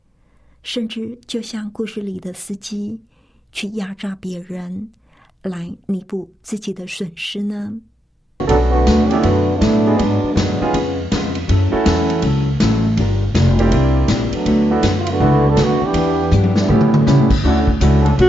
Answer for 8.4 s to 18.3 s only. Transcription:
8.46 upright bass B1, hollow-body jazz guitar B2, trombone section F#3 B3 D4 A4, ride
8.50 hollow-body jazz guitar F#3 A3 D4, grand piano A3 B3 C#4 D4 F#4
8.70 trombone section D3 A3 B3 F#4
8.86 upright bass D2, hollow-body jazz guitar B2 F#3 A3 D4, snare, hi-hat pedal, ride
9.06 trombone section E3 A3 C#4 G4
9.11 grand piano A3 B3 C#4 D4 E4, ride
9.20 trombone section D3 A3 B3 F#4, ride
9.24 upright bass F#2, hollow-body jazz guitar B2 F#3 A3 D4
9.56 trombone section A3 B3 D4 E4
9.61 upright bass A2, hollow-body jazz guitar B2 F#3 A3 D4, snare, hi-hat pedal, ride
9.87 grand piano G#3 B3 D4 F#4 G#4
9.96 upright bass G#2, hollow-body jazz guitar G#2, trombone section F#3 G#3 B3 D4, ride
10.00 hollow-body jazz guitar F#3 B3 D4
10.23 muted upright bass stroke
10.33 upright bass F#2, trombone section D3 F#3 G#3 A#3 B3
10.37 hollow-body jazz guitar G#2 F#3 B3 D4, snare, hi-hat pedal, ride
10.61 grand piano B3 C#4 D#4 F4 G#4, muted upright bass stroke
10.73 upright bass F2, hollow-body jazz guitar C#3 G#3 B3 F4, ride
11.12 upright bass F2, hollow-body jazz guitar C#3 G#3 B3 F4, snare, hi-hat pedal, ride
11.35 ride
11.48 upright bass F#2, hollow-body jazz guitar F#3 C#4 E4 A4, ride
11.72 grand piano A3 C#4 E4 F#4 A4, muted upright bass stroke
11.85 upright bass E2, hollow-body jazz guitar F#3 C#4 E4 A4, snare, hi-hat pedal, ride
12.10 ride
12.22 upright bass C#2, hollow-body jazz guitar F#3 C#4 E4 A4, ride
12.60 upright bass A1, hollow-body jazz guitar F#3 C#4 E4 A4, snare, hi-hat pedal, ride
12.97 upright bass G1, hollow-body jazz guitar G3 D4 F4 A#4, ride
13.34 upright bass F1, hollow-body jazz guitar G3 D4 F4 A#4, snare, hi-hat pedal, ride
13.59 grand piano A#3 C4 D4 E4 G4, ride
13.71 upright bass C2, hollow-body jazz guitar C3 A#3 D4 E4, ride
14.08 upright bass A#1, hollow-body jazz guitar C3 A#3 D4 E4, snare, hi-hat pedal, ride
14.32 trombone section F#3 A3 B3 D4, muted upright bass stroke, ride
14.45 upright bass D2, hollow-body jazz guitar D3 A3 B3 F#4, ride
14.71 grand piano A3 B3 D4 E4 F#4
14.83 upright bass F#2, hollow-body jazz guitar D3 A3 B3 F#4, snare, hi-hat pedal, ride
15.00 trombone section F4
15.07 trombone section D3 B3 F#4, ride
15.11 trombone section A3
15.20 upright bass C#2, hollow-body jazz guitar D3 A3 B3 F#4, grand piano A3 B3 D4 E4 F#4
15.48 trombone section F#3 B3 D4 A4
15.56 upright bass D2, hollow-body jazz guitar D3 A3 B3 F#4, snare, hi-hat pedal, ride
15.62 trombone section D3 A3 B3 F#4
15.81 trombone section E3, muted upright bass stroke
15.85 trombone section B3 D4 G4
15.93 upright bass E2, hollow-body jazz guitar E3 B3, ride
15.97 hollow-body jazz guitar D4 G4
16.31 upright bass G2, hollow-body jazz guitar E3 B3 D4 G4, hi-hat pedal, high tom
16.44 high tom
16.56 trombone section G3 B3 D4 E4, snare
16.69 upright bass A2, hollow-body jazz guitar A2 G3 C#4 E4, trombone section E3 G3 A3 C#4, grand piano A3 B3 C#4 E4 G4, mid tom
16.81 mid tom
16.94 mid tom
17.06 hollow-body jazz guitar A2 G3 C#4 E4, upright bass C#3, grand piano A3 B3 C#4 E4 G4, snare, hi-hat pedal
17.19 upright bass A2
17.30 upright bass G2, kick, crash
17.43 upright bass D2, trombone section D3 A3 C#4 F#4, hollow-body jazz guitar D3 A3 C#4 F#4, grand piano A3 C#4 D4 E4 F#4
17.68 kick
17.80 upright bass C#2, hollow-body jazz guitar D3 A3 C#4 F#4, grand piano A3 C#4 D4 E4 F#4, hi-hat pedal, ride
18.02 trombone section D3 A3 C#4 A4, ride
18.18 upright bass B1, hollow-body jazz guitar D3 A3 C#4 F#4, alto saxophone F#4, ride

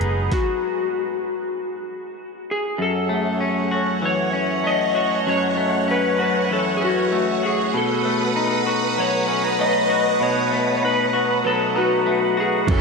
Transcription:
Already playing: clean electric guitar G#2 F#3 B3, electric slide guitar G#4, string machine B4 F#5 G#5 D#6
0.00 fingered electric bass F#1, clean electric guitar D#4, closed hi-hat
0.31 electric slide guitar F#4, kick, snare
2.51 electric slide guitar G#4
2.78 clean electric guitar F#2, electric slide guitar A4, string machine C#5 F#5
3.09 clean electric guitar A3
3.40 clean electric guitar C#4
3.71 clean electric guitar F#4
4.02 clean electric guitar E3, electric slide guitar C#5
4.33 clean electric guitar C#4
4.64 clean electric guitar A3, electric slide guitar D#5
4.95 clean electric guitar F#4
5.27 clean electric guitar F#2, electric slide guitar C#5
5.57 clean electric guitar A3
5.88 clean electric guitar C#4, electric slide guitar B4
6.19 clean electric guitar F#4, electric slide guitar B4
6.46 electric slide guitar B4
6.50 clean electric guitar E3, electric slide guitar A4
6.77 electric slide guitar G#4
6.81 clean electric guitar C#4, electric slide guitar F#4
7.12 clean electric guitar A3
7.43 clean electric guitar F#4, electric slide guitar G#4
7.74 clean electric guitar B2, electric slide guitar A4, string machine B4 F#5 D#6
8.05 clean electric guitar A3
8.36 clean electric guitar D#4
8.66 clean electric guitar F#4
8.98 clean electric guitar F#3, electric slide guitar C#5
9.28 clean electric guitar C#4
9.44 clean electric guitar D#4
9.59 clean electric guitar A3, electric slide guitar D#5
9.90 clean electric guitar F#4
10.20 clean electric guitar B2, electric slide guitar C#5
10.52 clean electric guitar A3
10.77 electric slide guitar C#5
10.83 clean electric guitar D#4, electric slide guitar B4
11.13 clean electric guitar F#4
11.44 clean electric guitar F#3, electric slide guitar A4
11.76 clean electric guitar D#4, electric slide guitar F#4
12.06 clean electric guitar A3
12.37 clean electric guitar F#4, electric slide guitar G#4
12.67 fingered electric bass F#1, overdriven electric guitar F#2 C#3 E3 A3 C#4 F#4, clean electric guitar F#2, string machine C#5, kick, ride
12.71 electric slide guitar A4

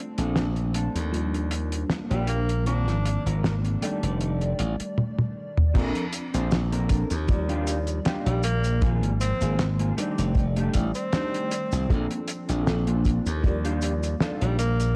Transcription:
Already playing: fm electric piano F3 A3 C4 D4
0.18 slap bass A#1, clean electric guitar C4 D4 A4, closed hi-hat
0.36 snare, closed hi-hat
0.56 closed hi-hat
0.74 clean electric guitar C4 D4 A4, closed hi-hat
0.95 slap bass D#2, closed hi-hat
1.12 fm electric piano F3 G3 A#3 D4, closed hi-hat
1.34 closed hi-hat
1.51 closed hi-hat
1.72 muted clean electric guitar stroke, closed hi-hat
1.90 muted clean electric guitar stroke, snare, closed hi-hat
2.10 slap bass A#1, tenor saxophone G3, clean electric guitar D4 F4 G4, closed hi-hat
2.27 tenor saxophone A#3, closed hi-hat
2.49 closed hi-hat
2.65 fm electric piano D#3 F3 A#3 C4, clean electric guitar C4 F4 A#4, tenor saxophone D4, closed hi-hat
2.88 slap bass G#1, snare, closed hi-hat
3.06 closed hi-hat
3.25 slap bass G#1, clean electric guitar C4 F4 A#4, closed hi-hat
3.44 snare, closed hi-hat
3.65 closed hi-hat
3.81 fm electric piano D#3 G3 A3 D5, clean electric guitar D4 D#4 G4 A4, closed hi-hat
4.03 slap bass F1, closed hi-hat
4.21 closed hi-hat
4.41 closed hi-hat
4.59 slap bass A1, closed hi-hat
4.80 muted clean electric guitar stroke, closed hi-hat
4.98 high tom
5.18 high tom
5.57 mid tom
5.73 slap bass A#1, fm electric piano F3 C4 D4, clean electric guitar C4 D4 A4 A#4, kick, closed hi-hat, crash, cabasa
5.95 closed hi-hat
6.12 closed hi-hat, cabasa
6.34 slap bass A#1, clean electric guitar C4 D4 A4 C5, closed hi-hat, cabasa
6.51 snare, closed hi-hat, cabasa
6.72 clean electric guitar C4 D4 A4 A#4, closed hi-hat
6.89 kick, closed hi-hat, cabasa
7.10 slap bass D#2, closed hi-hat, cabasa
7.27 fm electric piano F3 G3 A#3 D5, kick, closed hi-hat, cabasa
7.49 clean electric guitar D4 D#4 F4 G4, closed hi-hat
7.67 closed hi-hat, cabasa
7.87 closed hi-hat, cabasa
8.05 clean electric guitar D4 D#4 F4 G4, snare, closed hi-hat, cabasa
8.26 slap bass A#1, tenor saxophone G3, closed hi-hat
8.43 tenor saxophone A#3, closed hi-hat, cabasa
8.64 closed hi-hat, cabasa
8.81 fm electric piano D#3 F3 A#3 C4, clean electric guitar A#3 C4 F4 G#4, kick, closed hi-hat, cabasa
9.03 slap bass G#1, closed hi-hat
9.21 tenor saxophone C4, closed hi-hat, cabasa
9.41 slap bass G#1, clean electric guitar A#3 C4 F4 G#4, closed hi-hat, cabasa
9.59 snare, closed hi-hat, cabasa
9.79 clean electric guitar A#3 C4 F4 G#4, closed hi-hat
9.96 fm electric piano D#3 G3 A3 D5, clean electric guitar A3 D4 D#4 G4, closed hi-hat, cabasa
10.18 slap bass F1, closed hi-hat, cabasa
10.35 kick, closed hi-hat, cabasa
10.56 clean electric guitar A3 D4 D#4 G4, closed hi-hat
10.74 slap bass A1, kick, closed hi-hat, cabasa
10.95 tenor saxophone C4, closed hi-hat, cabasa
11.13 clean electric guitar A3 D4 D#4 G4, snare, closed hi-hat, cabasa
11.34 closed hi-hat
11.51 closed hi-hat, cabasa
11.72 slap bass C2, closed hi-hat, cabasa
11.89 slap bass A#1, fm electric piano F3 C4 D4 A4, clean electric guitar A#3 C4 D4 A4, kick, closed hi-hat, cabasa
12.11 closed hi-hat
12.28 closed hi-hat, cabasa
12.49 slap bass A#1, clean electric guitar A#3 C4 D4 A4, closed hi-hat, cabasa
12.67 snare, closed hi-hat, cabasa
12.87 clean electric guitar A#3 C4 D4 F4, closed hi-hat
13.05 kick, closed hi-hat, cabasa
13.26 slap bass D#2, closed hi-hat, cabasa
13.42 fm electric piano F3 G3 A#3 D5, kick, closed hi-hat, cabasa
13.64 clean electric guitar D4 D#4 F4 G4, closed hi-hat
13.82 closed hi-hat, cabasa
14.03 closed hi-hat, cabasa
14.20 clean electric guitar D4 D#4 F4 A4, snare, closed hi-hat, cabasa
14.41 slap bass A#1, tenor saxophone G3, closed hi-hat
14.59 tenor saxophone A#3, closed hi-hat, cabasa
14.80 closed hi-hat, cabasa

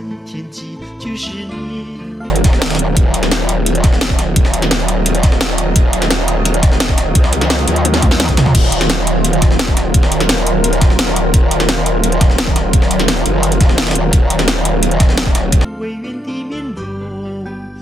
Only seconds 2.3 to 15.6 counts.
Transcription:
Already playing: wobble bass F#1, synth drone D#3 F#3 F4 A#4
2.36 closed hi-hat
2.44 wobble bass D#1, kick, snare, closed hi-hat
2.53 snare
2.62 snare, closed hi-hat
2.66 snare, closed hi-hat
2.70 snare, closed hi-hat
2.75 snare, closed hi-hat
2.79 closed hi-hat
2.97 wobble bass D#1, synth drone D#5, kick, closed hi-hat
3.14 closed hi-hat
3.23 snare, closed hi-hat
3.31 snare, closed hi-hat
3.49 closed hi-hat
3.66 closed hi-hat
3.75 closed hi-hat
3.84 kick, snare, closed hi-hat
3.93 snare
4.01 snare, closed hi-hat
4.10 kick, snare
4.19 snare, closed hi-hat
4.36 wobble bass D#1, kick, closed hi-hat
4.45 snare
4.54 closed hi-hat
4.62 snare, closed hi-hat
4.71 snare, closed hi-hat
4.80 closed hi-hat
4.88 closed hi-hat
5.06 closed hi-hat
5.15 closed hi-hat
5.23 kick, snare, closed hi-hat
5.32 snare
5.41 snare, closed hi-hat
5.49 snare
5.58 closed hi-hat
5.76 wobble bass D#1, kick, closed hi-hat
5.93 closed hi-hat
6.02 snare, closed hi-hat
6.11 snare, closed hi-hat
6.28 closed hi-hat
6.45 closed hi-hat
6.54 closed hi-hat
6.63 kick, snare, closed hi-hat
6.72 snare
6.80 snare, closed hi-hat
6.89 kick, snare
6.98 snare, closed hi-hat
7.15 wobble bass C#2, kick, closed hi-hat
7.24 snare
7.33 closed hi-hat
7.41 snare, closed hi-hat
7.50 snare, closed hi-hat
7.59 closed hi-hat
7.68 wobble bass D#2, closed hi-hat
7.76 closed hi-hat
7.85 closed hi-hat, high tom
7.94 snare, closed hi-hat
8.02 kick, closed hi-hat, high tom
8.11 snare
8.20 snare, closed hi-hat, mid tom
8.29 kick, snare, closed hi-hat
8.37 snare, closed hi-hat, mid tom
8.46 snare, mid tom
8.55 wobble bass D#1, synth drone A#4, kick, closed hi-hat, crash
8.72 closed hi-hat
8.81 snare, closed hi-hat
8.90 snare, closed hi-hat
9.07 closed hi-hat
9.25 closed hi-hat
9.33 closed hi-hat
9.42 kick, snare, closed hi-hat
9.51 snare
9.59 snare, closed hi-hat
9.68 kick, snare
9.77 snare, closed hi-hat
9.94 wobble bass D#1, kick, closed hi-hat
10.03 snare
10.12 closed hi-hat
10.20 snare, closed hi-hat
10.29 snare, closed hi-hat
10.38 closed hi-hat
10.47 closed hi-hat
10.64 closed hi-hat
10.73 closed hi-hat
10.81 kick, snare, closed hi-hat
10.90 snare
10.99 snare, closed hi-hat
11.08 snare
11.16 closed hi-hat
11.34 wobble bass D#1, kick, closed hi-hat
11.51 closed hi-hat
11.60 snare, closed hi-hat
11.69 snare, closed hi-hat
11.86 closed hi-hat
12.04 closed hi-hat
12.12 closed hi-hat
12.21 kick, snare, closed hi-hat
12.30 snare
12.38 snare, closed hi-hat
12.47 kick, snare
12.56 snare, closed hi-hat
12.73 wobble bass D#1, kick, closed hi-hat
12.82 snare
12.91 closed hi-hat
12.99 snare, closed hi-hat
13.08 snare, closed hi-hat
13.17 closed hi-hat
13.26 wobble bass F#1, closed hi-hat
13.43 closed hi-hat
13.52 closed hi-hat
13.61 wobble bass D#1, kick, snare, closed hi-hat
13.69 snare
13.78 snare, closed hi-hat
13.82 snare, closed hi-hat
13.87 snare, closed hi-hat
13.91 snare, closed hi-hat
13.95 closed hi-hat
14.13 wobble bass D#1, synth drone C#5, kick, closed hi-hat
14.30 closed hi-hat
14.39 snare, closed hi-hat
14.48 snare, closed hi-hat
14.65 closed hi-hat
14.83 closed hi-hat
14.91 closed hi-hat
15.00 kick, snare, closed hi-hat
15.09 snare
15.18 snare, closed hi-hat
15.26 kick, snare
15.35 snare, closed hi-hat
15.52 wobble bass D#1, kick, closed hi-hat
15.61 snare

